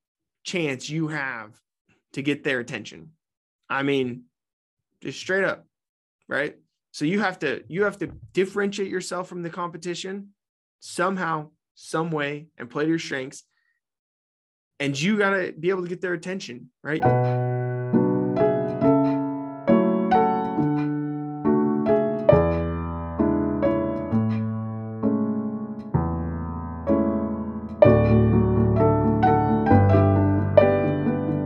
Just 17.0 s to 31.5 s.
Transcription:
<<
  \new Staff \with { instrumentName = "Felt piano" } { \time 4/4 \key a \major \tempo 4 = 67 <b' fis''>4. <gis' e''>8 <a' e''>4 cis''8 <a' fis''>8~ | <a' fis''>4. <gis' e''>8 <gis' d''>4. <e' cis''>8~ | <e' cis''>2. <e' cis''>4 | \key d \major <fis' d''>4 <a' e''>8 <a' fis''>8 <b' g''>16 <g' e''>8. <g' d''>4 | }
  \new Staff \with { instrumentName = "Felt piano" } { \clef bass \time 4/4 \key a \major b,4 <fis b d'>4 cis4 <fis a e'>4 | d4 <a d' fis'>4 e,4 <gis d' e'>4 | a,4 <gis a cis'>4 e,4 <gis a cis'>4 | \key d \major <d,, d,>16 a,16 fis16 a,16 d16 a,16 d16 a,16 <g,, g,>16 d16 d'16 d16 b16 d16 b16 d16 | }
>>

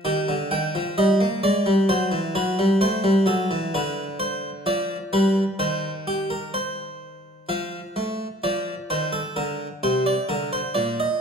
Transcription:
<<
  \new Staff \with { instrumentName = "Harpsichord" } { \time 4/4 \key c \phrygian \tempo 4 = 64 g'8 g''8 ees''8 d''8 c''8 b'8 c''8 a'8 | b'8 c''8 d''8 b'8 c''8 g'16 bes'16 c''4 | f''4 d''8 c''16 a'16 bes'8 c''16 d''16 bes'16 c''16 d''16 ees''16 | }
  \new Staff \with { instrumentName = "Harpsichord" } { \clef bass \time 4/4 \key c \phrygian ees16 d16 ees16 f16 g16 bes16 aes16 g16 fis16 e16 fis16 g16 a16 g16 fis16 e16 | d4 f8 g8 ees2 | f8 a8 f8 ees8 d8 c8 d8 bes,8 | }
>>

